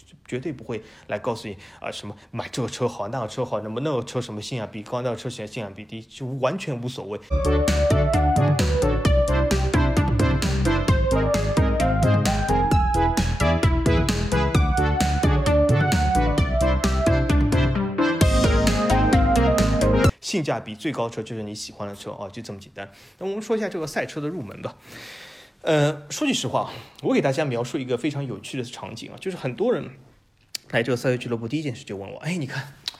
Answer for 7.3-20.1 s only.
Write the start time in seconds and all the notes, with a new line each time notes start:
Already playing: C#5
7.45 D2 D4 F#4 A4, closed hi-hat
7.56 D5
7.68 D2 F#5, snare, closed hi-hat
7.90 D3 D4 F#4 A4 D5 E5, kick, closed hi-hat
8.13 D2 D4 F#5, closed hi-hat
8.36 D3 D4 F#4 G#4 D5, closed hi-hat, mid tom
8.48 mid tom
8.59 D2 F#3 B4, snare, closed hi-hat
8.82 A1 D3 D4 F#4 A4 C#5, closed hi-hat
9.05 C2 D5, kick, closed hi-hat
9.28 C2 D4 E4 C5, closed hi-hat
9.51 C2 G4, snare, closed hi-hat
9.74 C3 D4 E4 C5, kick, closed hi-hat
9.97 C2 D4, kick, closed hi-hat
10.08 mid tom
10.19 C3 D4 E4 C5, kick, closed hi-hat, mid tom
10.31 mid tom
10.42 C2 G3, snare, closed hi-hat
10.65 F#1 E3 D4 E4 C5, closed hi-hat
10.88 G#1 C5, kick, closed hi-hat
11.11 G#1 C4 G#4 A#4, closed hi-hat
11.16 D#5
11.23 D5
11.34 G#1 G#4, snare, closed hi-hat
11.57 G#2 C4 D#4 G#4 A#4 D#5, kick, closed hi-hat
11.80 G#1 C4 F5, closed hi-hat
12.03 G#2 C4 G#4 C5 D#5, closed hi-hat, mid tom
12.14 mid tom
12.25 G#1 G#3 G5, snare, closed hi-hat
12.48 F1 D#3 C4 G#4 A#4 G#5, closed hi-hat
12.71 E1 G#5 E6, kick, closed hi-hat
12.94 E1 E4 G#4 B4, closed hi-hat
13.17 E1 G#5, snare, closed hi-hat
13.40 E2 E4 G#4 D5 E5, closed hi-hat
13.63 E1 E4, kick, closed hi-hat
13.86 E2 E4 G#4 B4, kick, closed hi-hat, mid tom
13.97 mid tom
14.09 E1 G#3, snare, closed hi-hat
14.32 C#2 E3 E4 G#4 B4, closed hi-hat
14.55 D2 F#5 D6, kick, closed hi-hat
14.77 D2 D4 F#4 A4, closed hi-hat
15.00 D2 F#5, snare, closed hi-hat
15.23 D3 D4 F#4 G#4 D5, kick, closed hi-hat
15.35 C#5
15.46 D2 D4 D5, closed hi-hat
15.69 D3 D4 F#4 A4, closed hi-hat, mid tom
15.81 F#5, mid tom
15.92 D2 F#3, snare, closed hi-hat
16.15 A1 D3 D4 F#4 B4, closed hi-hat
16.26 D5
16.38 C2 D5 E5, kick, closed hi-hat
16.61 C2 D4 E4 C5, closed hi-hat
16.84 C2 G4, snare, closed hi-hat
17.06 C3 D4 E4 C5, kick, closed hi-hat
17.29 C2 D4, kick, closed hi-hat
17.41 mid tom
17.52 C3 D4 E4 C5, kick, closed hi-hat, mid tom
17.64 mid tom
17.75 G3
17.98 E3 D4 E4 C5
18.21 G#1 G#3 A#3 C4 C5 D#5, kick, closed hi-hat, crash
18.44 C4 G#4 A#4, kick, closed hi-hat, cowbell
18.55 D#5
18.67 G#4, snare, closed hi-hat
18.90 G#1 C4 D#4 G#4 C5 G5, closed hi-hat
19.13 G#1 C4 F5, kick, closed hi-hat
19.35 C2 A#3 C4 G#4 A#4, closed hi-hat
19.47 D#5
19.58 G#1 G#3, snare, closed hi-hat
19.81 G#1 D#3 G#4 A#4 C5, closed hi-hat
19.93 C4 G#4 A#4
20.04 E1 E3 B3 G#4 C#5 E6, kick, closed hi-hat